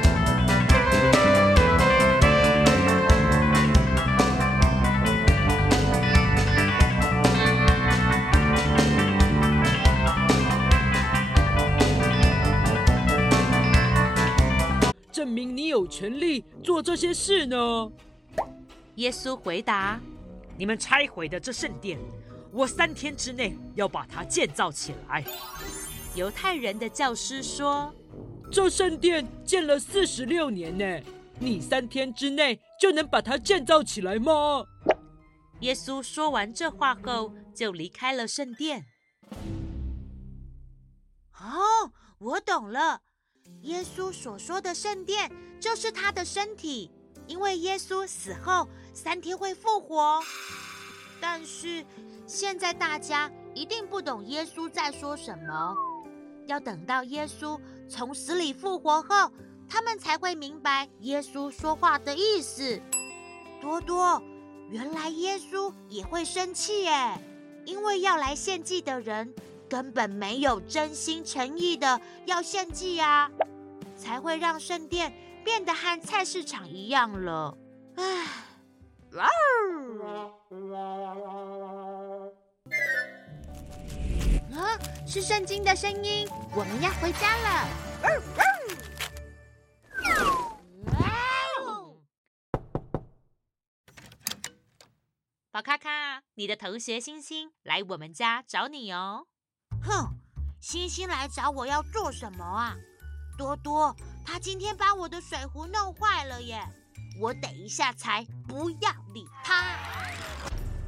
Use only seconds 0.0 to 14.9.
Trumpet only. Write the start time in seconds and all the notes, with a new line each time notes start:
0.74 B4 C5
0.86 C5
1.13 D5
1.57 B4
1.79 C5
2.22 D5
2.67 C5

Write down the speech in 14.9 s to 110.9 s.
证明你有权利做这些事呢？”耶稣回答：“你们拆毁的这圣殿，我三天之内要把它建造起来。”犹太人的教师说：“这圣殿建了四十六年呢。”你三天之内就能把它建造起来吗？耶稣说完这话后，就离开了圣殿。哦，我懂了，耶稣所说的圣殿就是他的身体，因为耶稣死后三天会复活。但是现在大家一定不懂耶稣在说什么，要等到耶稣从死里复活后。他们才会明白耶稣说话的意思。多多，原来耶稣也会生气耶，因为要来献祭的人根本没有真心诚意的要献祭啊，才会让圣殿变得和菜市场一样了。唉，啊，是圣经的声音，我们要回家了。宝咖咖，你的同学星星来我们家找你哦。哼，星星来找我要做什么啊？多多，他今天把我的水壶弄坏了耶！我等一下才不要理他。